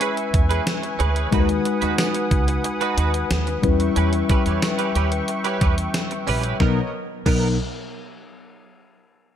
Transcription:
Already playing: tine electric piano G#3 C#4 E4 B4, analog synth pad B4 E5 G#5 C#6
0.00 clean electric guitar C#4 G#4 B4, closed hi-hat
0.17 muted clean electric guitar stroke, closed hi-hat
0.33 upright bass E2, muted clean electric guitar stroke, kick, closed hi-hat
0.49 clean electric guitar C#4 G#4 B4, closed hi-hat
0.67 snare, closed hi-hat, tambourine
0.83 muted clean electric guitar stroke, closed hi-hat
0.99 upright bass D2, clean electric guitar C#4 G#4 B4, closed hi-hat
1.15 clean electric guitar C#4 G#4 B4, closed hi-hat
1.31 upright bass D#2, tine electric piano G#3 D#4 F#4 A#4, clean electric guitar D#4 F#4 B4, analog synth pad F#5 D#6, kick, closed hi-hat
1.40 tine electric piano B4
1.48 muted clean electric guitar stroke, closed hi-hat
1.65 muted clean electric guitar stroke, closed hi-hat
1.81 upright bass D#2, clean electric guitar D#4 F#4 B4, closed hi-hat
1.98 snare, closed hi-hat, tambourine
2.15 muted clean electric guitar stroke, closed hi-hat
2.31 upright bass C#2, kick, closed hi-hat
2.48 muted clean electric guitar stroke, closed hi-hat
2.64 muted clean electric guitar stroke, closed hi-hat
2.81 clean electric guitar D#4 F#4 B4, closed hi-hat
2.97 upright bass D#2, clean electric guitar D#4 F#4 B4, closed hi-hat
3.14 muted clean electric guitar stroke, closed hi-hat
3.30 upright bass D#2, muted clean electric guitar stroke, snare, closed hi-hat, tambourine
3.47 muted clean electric guitar stroke, closed hi-hat
3.62 upright bass E2, tine electric piano G3 C#4 E4 B4, analog synth pad E5 G5 C#6, kick, closed hi-hat
3.80 muted clean electric guitar stroke, closed hi-hat
3.96 upright bass E2, clean electric guitar C#4 G4 B4, closed hi-hat
4.13 muted clean electric guitar stroke, closed hi-hat
4.29 clean electric guitar C#4 G4 B4, kick, closed hi-hat
4.46 upright bass E2, clean electric guitar C#4 G4 B4, closed hi-hat
4.62 muted clean electric guitar stroke, snare, closed hi-hat, tambourine
4.78 clean electric guitar C#4 G4 B4, closed hi-hat
4.95 upright bass D#2, clean electric guitar C#4 G4 B4, closed hi-hat
5.12 muted clean electric guitar stroke, closed hi-hat
5.28 muted clean electric guitar stroke, closed hi-hat
5.44 clean electric guitar C#4 G4 B4, closed hi-hat
5.61 upright bass E2, clean electric guitar C#4 G4 B4, kick, closed hi-hat
5.78 muted clean electric guitar stroke, closed hi-hat
5.94 muted clean electric guitar stroke, snare, closed hi-hat, tambourine
6.11 muted clean electric guitar stroke, closed hi-hat
6.27 upright bass A#1, clean electric guitar C#4 G4 B4, open hi-hat
6.43 clean electric guitar C#4 G4 B4, closed hi-hat
6.60 upright bass B1, analog synth pad B2 B3 A#4 C#5 D#5, tine electric piano F#3 B3 D#4 A#4, clean electric guitar B3 D#4 A#4, kick, snare
7.26 upright bass B1, tine electric piano F#3 B3 D#4 A#4, clean electric guitar B3 D#4 A#4, kick, crash

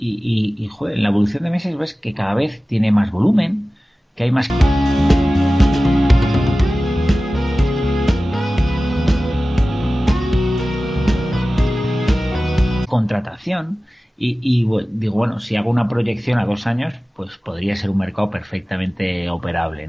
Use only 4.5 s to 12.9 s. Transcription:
Already playing: overdriven electric guitar A#2 F3 A#3 C#4 F4 A#4, clean electric guitar F3 C#4 F4, lead electric guitar F4
4.60 picked electric bass C#2, clean electric guitar G#3, overdriven electric guitar G#3 C#4 F4 G#4, lead electric guitar C#4, kick, hi-hat pedal, ride
4.85 overdriven electric guitar G#3 C#4 F4 G#4, clean electric guitar C#4, open hi-hat
4.98 picked electric bass D#2
5.09 clean electric guitar F4, kick, snare, hi-hat pedal, ride
5.22 overdriven electric guitar C#3 G#3 C#4 F4 G#4
5.34 picked electric bass F2, clean electric guitar C#4, open hi-hat
5.59 picked electric bass C#2, overdriven electric guitar G#3 C#4 F4 G#4, clean electric guitar G#3, kick, snare
5.72 snare
5.84 picked electric bass B1, overdriven electric guitar C#3 G#3 C#4 F4 G#4, clean electric guitar F4, high tom
6.10 picked electric bass A#1, clean electric guitar C#4, lead electric guitar F4, kick, mid tom
6.22 overdriven electric guitar C#3 G#3 C#4 F4 G#4, mid tom
6.34 picked electric bass B1, clean electric guitar G#3, floor tom
6.47 floor tom
6.59 picked electric bass C#2, overdriven electric guitar C#3 G#3 B3 F4 G#4, clean electric guitar F3, lead electric guitar G#4, kick, closed hi-hat
6.83 clean electric guitar B3
6.96 picked electric bass D#2
7.08 clean electric guitar C#4, kick, snare, closed hi-hat
7.33 picked electric bass C#2, overdriven electric guitar G#3 B3 F4 G#4, clean electric guitar B3, lead electric guitar A#4
7.58 picked electric bass C#3, clean electric guitar C#4, lead electric guitar G#4, kick, closed hi-hat
7.71 overdriven electric guitar B3 F4 G#4
7.83 picked electric bass C#2, overdriven electric guitar G#3 B3 F4 G#4, clean electric guitar B3
8.07 picked electric bass F2, overdriven electric guitar G#3 B3 F4 G#4, clean electric guitar C#4, lead electric guitar A#4, kick, snare, closed hi-hat
8.32 picked electric bass G#2, overdriven electric guitar G#3 B3 F4 G#4, clean electric guitar G#4, lead electric guitar B4
8.56 picked electric bass C#2, overdriven electric guitar C#3 G#3 B3 F4 G#4, clean electric guitar F3, kick, closed hi-hat
8.83 clean electric guitar B3
8.96 picked electric bass D#2
9.07 clean electric guitar C#4, kick, snare, closed hi-hat
9.30 picked electric bass C#2, overdriven electric guitar G#3 B3 F4 G#4, clean electric guitar B3
9.57 picked electric bass G#1, clean electric guitar C#4, kick, closed hi-hat
9.69 overdriven electric guitar B3 F4 G#4
9.82 picked electric bass B1, overdriven electric guitar G#3 B3 F4 G#4, clean electric guitar B3
10.07 picked electric bass C#2, overdriven electric guitar G#3 B3 F4 G#4, clean electric guitar C#4, lead electric guitar F#4, kick, snare, closed hi-hat
10.32 picked electric bass B1, clean electric guitar F#3, overdriven electric guitar F#3 B3 D#4 A#4, kick
10.57 overdriven electric guitar B2 D#3 F#3 B3 D#4 A#4, clean electric guitar F#3, lead electric guitar A#4, closed hi-hat
10.83 clean electric guitar A#3
10.96 picked electric bass C#2
11.08 clean electric guitar C#4, kick, snare, closed hi-hat
11.20 clean electric guitar D#4
11.32 picked electric bass B1, overdriven electric guitar F#3 B3 D#4 A#4, clean electric guitar A#3, lead electric guitar B4
11.57 picked electric bass B2, clean electric guitar D#4, lead electric guitar G#4, kick, closed hi-hat
11.70 overdriven electric guitar F#3 B3 D#4 A#4
11.82 picked electric bass B2, overdriven electric guitar F#3 B3 D#4 A#4
12.07 picked electric bass B1, overdriven electric guitar F#3 B3 D#4 A#4, clean electric guitar D#4, lead electric guitar A#4, kick, snare, closed hi-hat
12.32 picked electric bass D#2, overdriven electric guitar F#3 B3 D#4, clean electric guitar F#4, lead electric guitar B4
12.36 overdriven electric guitar A#4
12.57 picked electric bass B1, overdriven electric guitar B2 D#3 F#3 B3 D#4, clean electric guitar F#3, kick, closed hi-hat
12.83 open hi-hat

